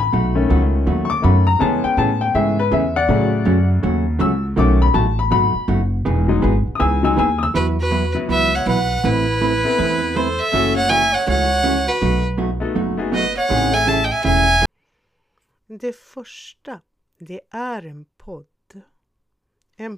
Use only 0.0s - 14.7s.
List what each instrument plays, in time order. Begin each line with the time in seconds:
Already playing: upright bass A1
0.00 upright piano B5
0.13 upright bass B1, hollow-body jazz guitar B2 F#3 A3 D#4 F#4
0.35 upright piano D#3 A3 C#4
0.50 upright bass C#2, hollow-body jazz guitar B2 F#3 A3 D#4 F#4
0.87 upright bass D#2, hollow-body jazz guitar B2 F#3 A3 D#4 F#4
1.05 upright piano C#6
1.10 upright piano D6
1.22 upright bass F#2, hollow-body jazz guitar B2 F#3 A3 D#4 F#4, upright piano D#3 A3 C#4 B5
1.47 upright piano A#5
1.59 upright bass E2, hollow-body jazz guitar C#3 E3 A3 C#4 G#4, upright piano G#3 B3 C#4 A5
1.84 upright piano G5, muted upright bass stroke
1.97 upright bass A2, hollow-body jazz guitar C#3 E3 A3 C#4 G#4, upright piano A5
2.21 upright piano G5
2.35 upright bass G#2, hollow-body jazz guitar C#3 E3 A3 C#4 G#4, upright piano E5
2.59 upright piano B4
2.71 upright bass E2, hollow-body jazz guitar C#3 E3 A3 C#4 G#4, upright piano E5
2.96 upright piano D5 F#5
3.09 upright bass A2, hollow-body jazz guitar C#3 F#3 A3 C#4 F#4, upright piano C#3 F#3 A3
3.45 upright bass F#2, hollow-body jazz guitar C#3 F#3 A3 C#4 F#4
3.83 upright bass D#2, hollow-body jazz guitar C#3 F#3 A3 C#4 F#4
4.19 upright bass C#2, hollow-body jazz guitar C#3 F#3 A3 C#4 F#4, upright piano E6
4.56 upright bass B1, hollow-body jazz guitar B2 F#3 A3 D#4 F#4, upright piano D#3 A3 C#4 D6
4.82 upright piano B5
4.94 upright bass A1, hollow-body jazz guitar B2 F#3 A3 D#4 F#4, upright piano A5
5.19 upright piano B5
5.31 upright bass G#1, hollow-body jazz guitar B2 F#3 A3 D#4 F#4, upright piano B5
5.54 muted upright bass stroke
5.68 upright bass F#1, hollow-body jazz guitar B2 F#3 A3 D#4 F#4
6.05 upright bass E1, hollow-body jazz guitar E3 B3 D#4 G#4
6.28 upright piano F#3 G#3 D#4
6.42 upright bass G#1, hollow-body jazz guitar E3 B3 D#4 G#4
6.67 muted upright bass stroke
6.75 upright piano D#6
6.79 upright bass C#2, hollow-body jazz guitar E3 B3 D#4 G#4, upright piano G#5 E6
7.03 upright piano F#3 G#3 D#4 G#5 E6
7.16 upright bass D#2, hollow-body jazz guitar E3 B3 D#4 G#4, upright piano G#5 E6
7.39 upright piano D#6
7.43 upright piano E6
7.54 upright bass E2, hollow-body jazz guitar E3 F#3 B3 E4 B4, clarinet F#4, fiddle B4
7.79 clarinet F#4, fiddle B4
7.91 hollow-body jazz guitar E3 F#3 B3 E4 B4
8.14 upright piano F#3 B3 E4 F#4 B4
8.28 upright bass C#2, hollow-body jazz guitar E3 F#3 B3 E4 B4, clarinet B4, fiddle E5
8.55 clarinet C#5, fiddle F#5
8.66 upright bass B1, hollow-body jazz guitar E3 F#3 B3 E4 B4, clarinet B4, fiddle F#5
9.04 upright bass A1, hollow-body jazz guitar E3 A3 C4 E4 B4, clarinet E4, fiddle B4
9.41 hollow-body jazz guitar E3 A3 C4 E4 B4
9.64 upright piano B3 C4 E4 A4 B4
9.79 upright bass E2, hollow-body jazz guitar E3 A3 C4 E4 B4
10.16 hollow-body jazz guitar E3 A3 C4 E4 B4, clarinet A4, fiddle C5
10.39 clarinet A4, fiddle E5
10.52 upright bass F#1, hollow-body jazz guitar C#3 E3 A3 C#4 F#4, upright piano A3 C#4 E4 F#4 A4
10.76 clarinet C#5, fiddle F#5
10.89 hollow-body jazz guitar C#3 E3 A3 C#4 F#4, clarinet E5, fiddle G#5
11.13 clarinet C#5, fiddle F#5
11.27 upright bass C#2, hollow-body jazz guitar C#3 E3 A3 C#4 F#4, clarinet C#5, fiddle F#5
11.63 hollow-body jazz guitar C#3 E3 A3 C#4 F#4
11.88 clarinet F#4, fiddle B4
12.02 upright bass B1, hollow-body jazz guitar B2 F#3 A3 D#4 F#4
12.38 hollow-body jazz guitar B2 F#3 A3 D#4 F#4
12.60 upright piano A3 B3 D#4 F#4 A4
12.75 upright bass F#1, hollow-body jazz guitar B2 F#3 A3 D#4 F#4
12.97 upright piano A3 B3 D#4 F#4 G#4
13.12 hollow-body jazz guitar B2 F#3 A3 D#4 F#4, clarinet B4, fiddle D#5
13.37 clarinet C#5, fiddle F#5
13.49 upright bass A1, hollow-body jazz guitar C#3 E3 A3 C#4 G#4, upright piano G#3 C4 D#4 G4 G#4
13.72 upright piano A3 C#4 E4 G#4 A4, clarinet E5, fiddle G#5
13.87 hollow-body jazz guitar C#3 E3 A3 C#4 G#4, clarinet E5, fiddle A5
14.04 clarinet D#5, fiddle G5
14.11 clarinet E5, fiddle G#5
14.23 upright bass E1, hollow-body jazz guitar C#3 E3 A3 C#4 G#4, clarinet E5, fiddle G#5
14.62 hollow-body jazz guitar C#3 E3 A3 C#4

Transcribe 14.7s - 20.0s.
Det första, det är en podd. En